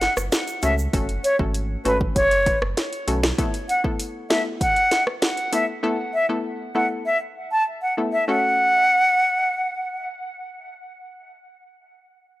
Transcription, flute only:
0.00 0.14 F#5 loud
0.63 0.75 E5 medium
1.24 1.36 C#5 medium
1.85 1.97 B4 medium
2.16 2.59 C#5 loud
3.69 3.81 F#5 medium
4.30 4.42 E5 medium
4.61 5.04 F#5 loud
5.53 5.65 E5 medium
6.14 6.26 E5 medium
6.75 6.87 F#5 medium
7.06 7.18 E5 medium
7.52 7.64 A5 medium
7.82 7.94 F#5 medium
8.13 8.25 E5 medium
8.28 10.08 F#5 loud

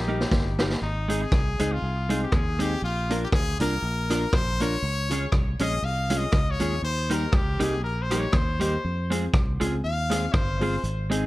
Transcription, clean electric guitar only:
0.08 0.22 G3 medium
0.08 0.22 A#3 medium
0.08 0.23 D#4 medium
0.08 0.23 G4 medium
0.59 0.72 G3 medium
0.59 0.73 A#3 medium
0.59 0.73 D#4 medium
0.59 0.73 G4 medium
1.08 1.22 G#3 medium
1.08 1.23 C4 medium
1.08 1.23 D#4 loud
1.08 1.23 G#4 medium
1.60 1.73 G#3 medium
1.60 1.73 C4 medium
1.60 1.74 D#4 medium
1.60 1.74 G#4 loud
2.09 2.23 G#3 medium
2.09 2.23 C4 medium
2.09 2.23 D#4 medium
2.09 2.23 G#4 medium
2.59 2.73 G#3 medium
2.59 2.73 C4 medium
2.59 2.73 D#4 medium
2.59 2.74 G#4 medium
3.11 3.24 A#3 medium
3.11 3.24 D4 medium
3.11 3.24 F4 medium
3.11 3.24 A#4 medium
3.61 3.74 A#3 medium
3.61 3.74 D4 loud
3.61 3.74 F4 medium
3.61 3.74 A#4 loud
4.10 4.24 A#3 medium
4.10 4.24 D4 medium
4.10 4.24 F4 medium
4.10 4.24 A#4 medium
4.61 4.74 A#3 medium
4.61 4.74 D4 medium
4.61 4.75 F4 medium
4.61 4.75 A#4 medium
5.12 5.24 G#3 medium
5.12 5.25 C#4 medium
5.12 5.25 F4 medium
5.12 5.25 G#4 medium
5.60 5.74 G#3 medium
5.60 5.74 C#4 medium
5.60 5.74 F4 medium
5.60 5.74 G#4 medium
6.10 6.24 G#3 medium
6.10 6.24 C#4 medium
6.10 6.24 F4 medium
6.10 6.24 G#4 medium
6.60 6.74 G#3 medium
6.60 6.74 C#4 medium
6.60 6.74 F4 medium
6.60 6.74 G#4 medium
7.10 7.24 G3 medium
7.10 7.24 A#3 medium
7.10 7.24 D#4 medium
7.10 7.24 G4 medium
7.59 7.74 G3 medium
7.59 7.74 A#3 medium
7.59 7.74 D#4 medium
7.59 7.74 G4 medium
8.11 8.24 G3 medium
8.11 8.24 A#3 loud
8.11 8.25 D#4 medium
8.11 8.25 G4 loud
8.60 8.74 G3 medium
8.60 8.74 A#3 medium
8.60 8.74 D#4 medium
8.60 8.74 G4 medium
9.10 9.24 G#3 medium
9.10 9.25 C4 medium
9.10 9.25 F4 medium
9.10 9.25 G#4 medium
9.60 9.74 G#3 medium
9.60 9.74 C4 medium
9.60 9.75 F4 medium
9.60 9.75 G#4 medium
10.10 10.24 G#3 medium
10.10 10.25 C4 medium
10.10 10.25 F4 medium
10.10 10.25 G#4 medium
10.61 10.75 G#3 medium
10.61 10.75 C4 medium
10.61 10.75 F4 medium
10.61 10.75 G#4 medium
11.10 11.24 G#3 medium
11.10 11.25 C4 medium
11.10 11.25 D#4 medium
11.10 11.25 G#4 loud

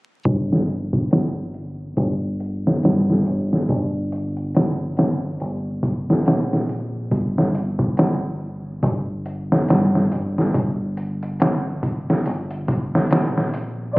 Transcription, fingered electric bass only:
0.26 1.94 G1 medium
1.97 2.80 G1 medium
2.84 3.22 G2 medium
3.27 3.65 G1 medium
3.70 5.37 G1 medium
5.41 6.23 G1 medium
6.26 7.09 A#1 medium
7.12 8.80 G1 medium
8.83 9.65 G1 medium
9.69 10.08 G2 medium
10.12 10.51 G1 medium
10.55 12.23 G1 medium
12.26 13.08 G1 medium
13.12 13.94 A#1 medium

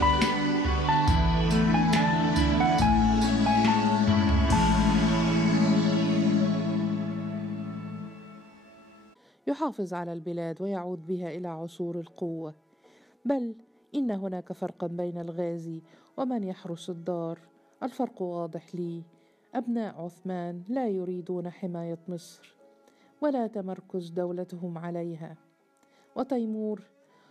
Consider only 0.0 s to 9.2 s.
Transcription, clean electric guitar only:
0.00 1.08 G3 medium
0.00 0.21 B3 medium
0.00 1.16 D4 medium
0.00 0.63 F#4 medium
0.22 1.16 B3 medium
0.65 1.08 F#4 medium
1.07 2.79 E2 loud
1.07 2.35 E4 medium
1.50 3.64 A3 medium
1.93 2.88 D4 medium
2.36 4.07 E4 medium
2.79 4.46 A2 medium
3.22 4.55 C#4 medium
3.65 4.53 G#3 medium
4.07 4.58 E4 medium
4.47 7.97 A2 medium
4.47 8.01 E3 medium
4.53 8.03 G#3 medium
4.53 8.06 C#4 medium
4.58 8.08 E4 loud

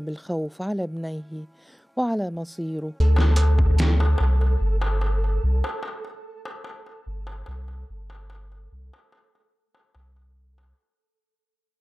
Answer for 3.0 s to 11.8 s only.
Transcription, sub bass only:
3.00 4.15 D2 medium
4.20 4.56 C2 medium
4.61 5.38 G1 medium
5.43 5.62 C2 medium
7.06 7.43 G1 medium
7.48 7.84 C2 loud
7.90 8.67 G1 medium
8.72 8.90 C2 medium
9.95 10.73 C2 medium

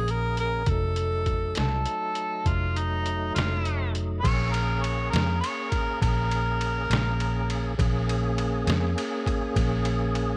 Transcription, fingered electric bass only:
0.00 0.64 A#1 medium
0.67 1.52 F1 medium
1.57 1.84 C2 medium
2.46 3.31 F1 medium
3.36 4.20 F1 medium
4.24 5.09 A#1 medium
5.13 5.40 F2 medium
6.02 6.86 A#1 medium
6.90 7.74 A#1 medium
7.79 8.63 A#1 loud
8.67 8.94 F2 medium
9.56 10.37 A#1 medium

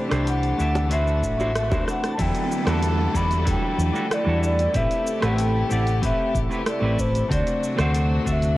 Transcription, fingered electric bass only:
0.12 0.52 C2 medium
0.60 1.24 D2 medium
1.24 1.71 A1 medium
1.71 1.82 D2 medium
2.19 2.30 E2 medium
2.67 3.07 E2 loud
3.15 3.55 E2 medium
3.78 3.90 E2 medium
4.26 4.66 E2 medium
4.75 4.86 A1 medium
5.23 5.62 A1 medium
5.71 6.11 A1 medium
6.35 6.46 A1 medium
6.82 7.22 A1 medium
7.31 7.41 D2 loud
7.79 8.18 D2 medium
8.27 8.57 D2 medium

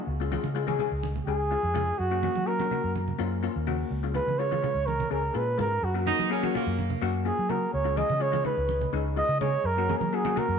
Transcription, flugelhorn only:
1.27 2.00 G#4 medium
1.99 2.49 F#4 medium
2.47 2.95 A#4 medium
4.15 4.40 B4 medium
4.39 4.88 C#5 medium
4.87 5.11 A#4 loud
5.12 5.38 A#4 medium
5.36 5.59 B4 medium
5.60 5.86 A#4 medium
5.84 6.07 F#4 medium
7.26 7.51 G#4 medium
7.50 7.73 A#4 medium
7.73 7.99 C#5 medium
7.98 8.24 D#5 medium
8.22 8.45 C#5 loud
8.46 8.90 B4 medium
9.18 9.40 D#5 loud
9.41 9.67 C#5 loud
9.66 9.97 A#4 loud
9.99 10.16 A#4 medium
10.15 10.40 G#4 medium
10.39 10.58 A#4 medium

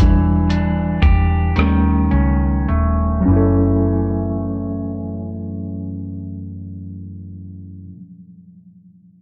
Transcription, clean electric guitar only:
0.00 1.55 E3 medium
0.50 1.67 D4 medium
1.02 1.67 G4 medium
1.56 3.27 D#3 medium
2.11 3.36 C#4 soft
2.68 3.32 A3 soft
3.22 7.90 F#2 medium
3.28 7.96 E3 medium
3.33 8.01 A3 medium
3.33 8.05 C#4 medium

